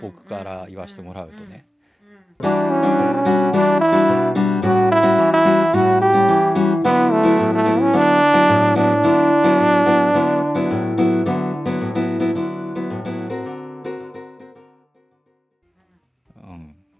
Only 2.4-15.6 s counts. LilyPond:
<<
  \new Staff \with { instrumentName = "Trombone" } { \time 4/4 \key d \major \tempo 4 = 109 d'8 cis'8. cis'8. d'8 e'4 r8 | fis'8 e'8. e'8. fis'8 g'4 r8 | b8 a8. a8 cis'16 d'4. d'8~ | d'2.~ d'8 r8 |
r1 | r1 | }
  \new Staff \with { instrumentName = "Nylon-string guitar" } { \time 4/4 \key d \major << { <g d' fis'>8. <g d' fis'>8. <g d' fis'>8 <g d' fis'>8 r16 <g d' fis'>8. <g d' fis'>8 | <g cis' fis'>8. <g cis' fis'>8. <g cis' fis'>16 r16 <g cis' fis'>8. <g cis'>8. <g cis' fis'>16 r16 | <fis b e'>8. <fis b e'>8. <fis b e'>8 <fis b e'>8 r16 <fis b e'>8. <fis b e'>16 r16 | <fis b e'>8 r16 <fis b e'>8. <fis b e'>8 <fis b e'>8 r16 <fis b e'>8. <fis b e'>8 |
<fis b e'>8 r16 <fis b e'>8 <fis b e'>8 <fis b e'>16 <fis b e'>8. <fis b e'>8 <fis b e'>8 <c' fis' bes'>16~ | <c' fis' bes'>8. <c' fis' ais'>8 <c' fis' ais'>8 <c' fis' ais'>16 <c' fis' ais'>8 r16 <c' fis' ais'>8 <c' fis' ais'>8 <c' fis' ais'>16 | } \\ { e4 b,4 e4 b,4 | a,4 e4 a,4 e4 | d4 a,4 d4 a,4 | d4 a,4 d4 a,4 |
d4 a,4 d4 a,4 | d4 d4 d4 d4 | } >> }
>>